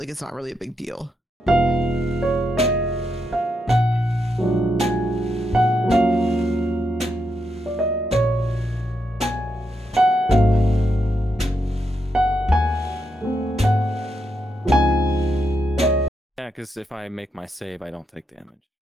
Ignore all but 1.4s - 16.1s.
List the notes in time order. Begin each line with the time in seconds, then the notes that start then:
Already playing: D#5
1.46 F1 F3 G#3 B3 D#4 F5, brush sweep
2.22 C#5
2.57 D#5, brush sweep, snare, hi-hat pedal
3.31 F5, muted upright bass stroke
3.67 A#1 F#5, brush sweep, snare
4.38 F#3 G#3 D4
4.43 F3
4.79 G#5, brush sweep, snare, hi-hat pedal
5.53 A#2 F#5
5.84 F#3 A#3
5.89 D#2 C#4 F5, brush sweep, snare
5.95 F3
7.00 brush sweep, snare, hi-hat pedal
7.66 D5
7.79 D#5
8.11 A#1 C#5, brush sweep, snare
9.20 G#5, brush sweep, snare, hi-hat pedal
9.93 F#5, muted upright bass stroke, snare
10.29 G#1 F#3 A3 C4 D#4 F5, brush sweep, snare
11.39 F#1, brush sweep, snare, hi-hat pedal
12.15 F#5
12.48 D#2 G#5, brush sweep
13.21 A3 C4
13.58 G#2, brush sweep, snare, hi-hat pedal
13.64 F#5
14.65 C#2 F3 G#3 C4, brush sweep, snare
14.70 D#4 G#5
15.78 C#5, brush sweep, snare, hi-hat pedal
15.82 D#5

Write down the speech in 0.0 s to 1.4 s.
Like, it's not really a big deal.